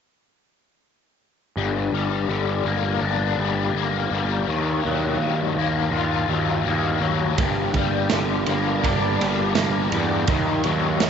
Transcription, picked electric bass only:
1.56 G1
1.92 G1
2.29 G1
2.65 G1
3.02 G1
3.38 G1
3.73 G1
4.11 G1
4.48 D#2
4.85 D#2
5.19 D#2
5.56 D#2
5.91 D#2
6.29 D#2
6.67 D#2
7.01 D#2
7.38 G1
7.74 G1
8.12 G1
8.47 G1
8.84 G1
9.21 G1
9.56 G1
9.91 E2
10.29 D#2
10.65 D#2
11.00 D#2

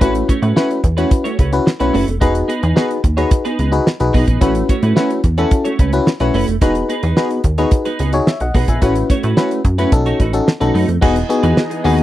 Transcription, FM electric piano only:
0.01 C#4 E4 F#4 B4
0.56 C#4 E4 F#4 B4
0.97 C#4 E4 F#4 B4
1.52 C#4 E4 F#4 B4
1.80 C#4 E4 F#4 B4
2.21 D#4 F#4 G#4 B4
2.76 D#4 F#4 G#4 B4
3.17 D#4 F#4 G#4 B4
3.72 D#4 F#4 G#4 B4
4.00 D#4 F#4 G#4 B4
4.41 C#4 E4 F#4 B4
4.96 C#4 E4 F#4 B4
5.38 C#4 E4 F#4 A4
5.93 C#4 E4 F#4 B4
6.20 C#4 E4 F#4 B4
6.62 D#4 F#4 G#4 B4
7.17 D#4 F#4 G#4 B4
7.58 D#4 F#4 G#4 B4
8.13 D#4 F#4 G#4 C#5
8.27 C#5 E5
8.41 D#5 F#5
8.68 E5 G#5
8.82 C#4 E4 F#4 B4
9.37 C#4 E4 F#4 B4
9.78 C#4 E4 F#4 B4
9.92 C#4 D#4 F#4 A4
10.33 C#4 D#4 F#4 A4
10.60 C#4 D#4 F#4 A4
11.01 B3 D#4 F#4 G#4
11.29 B3 D#4 F#4 G#4
11.84 B3 D#4 F#4 G#4

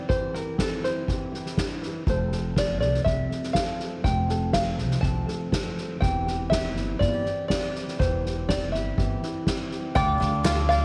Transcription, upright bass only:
2.07 F1
2.81 C2
3.06 C2
4.05 F1
4.78 C2
5.03 C2
6.02 E1
6.76 G1
7.01 G1
8.01 E1
8.73 G1
8.98 G1
9.96 D2
10.21 D2

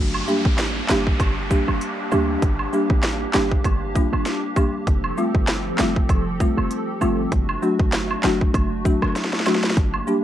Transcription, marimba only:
0.28 G3 A#3 D4 G4
0.89 G3 A#3 D4 G4
1.50 G3 A#3 D4 G4
2.11 G3 A#3 D4 G4
2.73 G3 A#3 D4 G4
3.34 G3 A#3 D4 G4
3.95 G3 A#3 D4 F4
4.56 G3 A#3 D4 G4
5.18 G3 A3 C4 F4
5.79 G3 A3 C4 F4
6.40 G3 A3 C4 F4
7.01 G3 A3 C4 F4
7.62 F#3 A3 D4 F#4
8.24 F#3 A3 D4 F#4
8.85 F#3 A3 D4 F#4
9.46 F#3 A3 D4 F#4
10.07 G3 A#3 D4 G4

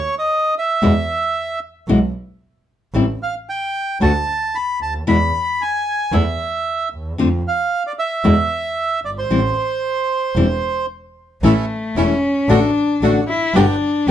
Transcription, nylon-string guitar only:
0.82 B2 E3 G#3 B3 E4
1.89 B2 E3 G#3 B3 E4
2.94 E3 G3 C4 E4
4.01 D3 A3 D4 F#4
5.07 B2 E3 G#3 B3 E4
6.12 E3 A3 B3 E4
7.18 D3 A3 C4 F4
8.24 B2 D3 G#3 B3 E4
9.30 E3 G3 C4 E4
10.36 E3 G3 C4 E4
11.43 E3 A3 C#4 E4
11.96 E3 A3 C#4 E4
12.49 D3 A3 D4 F#4
13.02 D3 A3 D4 F#4
13.56 B2 D3 G3 B3 G4

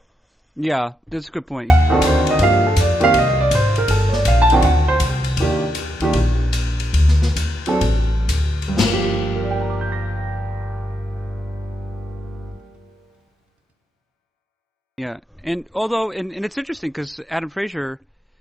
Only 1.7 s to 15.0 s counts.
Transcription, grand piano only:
1.70 F#5
1.88 D#3 C4 D4 F#4 G#4
1.92 A4
2.06 C5
2.30 D#5
2.41 F3 A#3 D4 G4 F5
2.67 A4
2.81 D5
3.00 D#3 A#3 C4 G4 F5
3.18 D#5
3.41 D5
3.55 C5
3.78 A#4
3.91 A4
4.09 C#5
4.13 D5
4.28 F5
4.42 A5
4.52 D#3 C4 D4 F#4 G5
4.65 F#5
4.88 C5
5.40 D#3 A#3 D4 G4
6.02 D#3 A#3 D4 G4
7.67 F#3 C4 D4 A4
8.68 G2
8.77 F3
8.85 A#3
8.93 G4
9.36 A#4
9.42 D5
9.50 G5
9.61 A#5
9.70 D6
9.81 G6
9.92 A#6

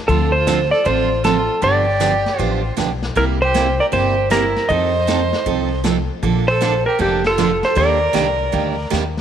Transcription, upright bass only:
0.09 D2
0.86 A1
1.62 G1
2.39 A1
2.78 B1
3.16 C2
3.93 G1
4.70 F2
5.46 C2
6.23 A#1
7.00 F1
7.76 D#2
8.15 C2
8.54 D2
8.92 D#2

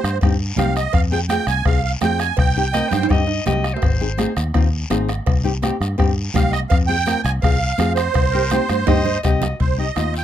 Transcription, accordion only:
Already playing: C5
0.57 F5
0.76 D#5
0.93 F5
1.12 G5
1.29 G5
1.48 G#5
1.66 F5
1.84 F5
2.02 G5
2.19 G#5
2.38 G5
6.35 F5
6.52 D#5
6.69 F5
6.87 G5
7.23 G#5
7.42 F5
7.95 C5
9.61 C5
9.79 D#5
9.97 D#5
10.17 G5

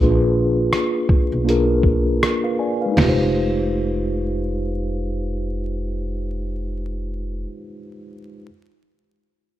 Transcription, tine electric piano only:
Already playing: A#3 D4 F4
0.00 G#4 B4
1.44 A#3 D4 F4
1.49 G#4 A#4
2.44 B4 F5
2.59 D5 G#5
2.81 B4 F5
2.86 G#3
2.92 D#4
2.97 F4
3.03 G4
3.09 C5

